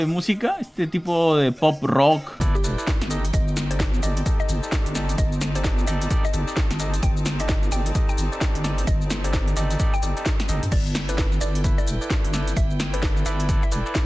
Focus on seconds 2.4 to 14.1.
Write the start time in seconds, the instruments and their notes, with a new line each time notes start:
Already playing: wobble bass G1, string machine E4 A4 B4 D6, string section E4 G5
2.41 tine electric piano E4 A4 B4 D5, kick, closed hi-hat, shaker
2.55 synth pluck G4, shaker
2.64 wobble bass E1, tine electric piano E4 A4 B4 D5, open hi-hat, shaker
2.78 tine electric piano E4 A4 B4 D5, shaker
2.87 kick, snare, shaker
3.01 wobble bass G1, snare, closed hi-hat, shaker
3.10 string machine D#4 G4 A4, tine electric piano D#4 G4 A4 D#5, string section D#4, open hi-hat, shaker
3.25 string section C4, closed hi-hat, shaker
3.33 wobble bass G1, synth pluck D#5, kick, closed hi-hat, shaker
3.48 shaker
3.57 snare, open hi-hat, shaker
3.71 tine electric piano D#4 G4 A4 D5, synth pluck C5, closed hi-hat, shaker
3.79 string section A5, kick, snare, shaker
3.94 shaker
4.03 wobble bass G1, tine electric piano D#4 G4 A4 D5, synth pluck D#5, open hi-hat, shaker
4.17 closed hi-hat, shaker
4.26 tine electric piano D#4 G4 A4 D#5, kick, closed hi-hat, shaker
4.40 synth pluck D#5, shaker
4.49 wobble bass G1, open hi-hat, shaker
4.63 tine electric piano D#4 G4 A4 D5, shaker
4.72 kick, snare, shaker
4.86 wobble bass G1, closed hi-hat, shaker
4.95 tine electric piano D#4 G4 A4 D5, snare, open hi-hat, shaker
5.09 closed hi-hat, shaker
5.18 wobble bass G1, synth pluck D#5, kick, closed hi-hat, shaker
5.32 shaker
5.41 snare, open hi-hat, shaker
5.55 tine electric piano D#4 G4 A4 D5, synth pluck C5, closed hi-hat, shaker
5.64 kick, snare, shaker
5.78 shaker
5.87 wobble bass G1, tine electric piano D#4 G4 A4 D5, synth pluck D#5, open hi-hat, shaker
6.02 closed hi-hat, shaker
6.10 tine electric piano D#4 G4 A4 D5, kick, closed hi-hat, shaker
6.25 synth pluck D#5, shaker
6.34 wobble bass G1, tine electric piano D#4 G4 A4 D5, open hi-hat, shaker
6.48 tine electric piano D#4 G4 A4 D5, shaker
6.57 kick, snare, shaker
6.71 wobble bass G1, snare, closed hi-hat, shaker
6.79 tine electric piano D#4 G4 A4 D#5, string machine B4, open hi-hat, shaker
6.94 closed hi-hat, shaker
7.03 wobble bass G1, synth pluck G5, kick, closed hi-hat, shaker
7.17 shaker
7.26 snare, open hi-hat, shaker
7.40 tine electric piano D#4 G4 A4 D5, synth pluck D#5, closed hi-hat, shaker
7.49 kick, snare, shaker
7.63 shaker
7.72 wobble bass G1, tine electric piano D#4 G4 A4 D5, synth pluck G5, open hi-hat, shaker
7.86 closed hi-hat, shaker
7.95 tine electric piano D#4 G4 A4 D#5, kick, closed hi-hat, shaker
8.09 synth pluck G5, shaker
8.18 wobble bass G1, open hi-hat, shaker
8.32 tine electric piano D#4 G4 A4 D5, shaker
8.41 kick, snare, shaker
8.55 wobble bass G1, closed hi-hat, shaker
8.64 tine electric piano D#4 G4 A4 D5, snare, open hi-hat, shaker
8.78 closed hi-hat, shaker
8.87 wobble bass G1, synth pluck D#5, kick, closed hi-hat, shaker
9.01 shaker
9.10 snare, open hi-hat, shaker
9.24 tine electric piano D#4 G4 A4 D5, synth pluck C5, closed hi-hat, shaker
9.33 kick, snare, shaker
9.48 closed hi-hat, shaker
9.56 wobble bass G1, tine electric piano D#4 G4 A4 D5, synth pluck D#5, open hi-hat, shaker
9.71 closed hi-hat, shaker
9.80 tine electric piano D#4 G4 A4 D5, kick, closed hi-hat, shaker
9.94 synth pluck G5, shaker
10.03 wobble bass G1, tine electric piano D#4 G4 A4 D5, open hi-hat, shaker
10.17 tine electric piano D#4 G4 A4 D5, closed hi-hat, shaker
10.26 kick, snare, shaker
10.40 snare, closed hi-hat, shaker
10.49 wobble bass G1, tine electric piano D#4 G4 A4 D#5, open hi-hat, shaker
10.63 wobble bass G2, closed hi-hat, shaker
10.71 wobble bass G1, string section E4, string machine E4 A4 B4 D5, synth pluck D5, kick, closed hi-hat, crash, shaker
10.86 shaker
10.91 string section B4 G5
10.95 snare, open hi-hat, shaker
11.09 tine electric piano E4 A4 B4 D5, synth pluck B4, closed hi-hat, shaker
11.18 kick, snare, shaker
11.32 shaker
11.41 wobble bass G1, tine electric piano E4 A4 B4 D5, synth pluck D5, open hi-hat, shaker
11.55 closed hi-hat, shaker
11.64 tine electric piano E4 A4 B4 E5, kick, closed hi-hat, shaker
11.78 synth pluck D5, shaker
11.87 wobble bass E1, open hi-hat, shaker
12.01 tine electric piano E4 A4 B4 D5, shaker
12.10 kick, snare, shaker
12.24 wobble bass G1, closed hi-hat, shaker
12.33 tine electric piano E4 A4 B4 D5, snare, open hi-hat, shaker
12.48 closed hi-hat, shaker
12.56 wobble bass G1, synth pluck E5, kick, closed hi-hat, shaker
12.71 shaker
12.80 snare, open hi-hat, shaker
12.93 tine electric piano E4 A4 B4 D5, synth pluck B4, closed hi-hat, shaker
13.03 kick, snare, shaker
13.17 shaker
13.26 wobble bass G1, tine electric piano E4 A4 B4 D5, synth pluck E5, open hi-hat, shaker
13.40 closed hi-hat, shaker
13.49 tine electric piano E4 A4 B4 D5, kick, closed hi-hat, shaker
13.63 synth pluck E5, shaker
13.72 wobble bass E1, tine electric piano E4 A4 B4 D5, open hi-hat, shaker
13.86 tine electric piano E4 A4 B4 D5, shaker
13.95 kick, snare, shaker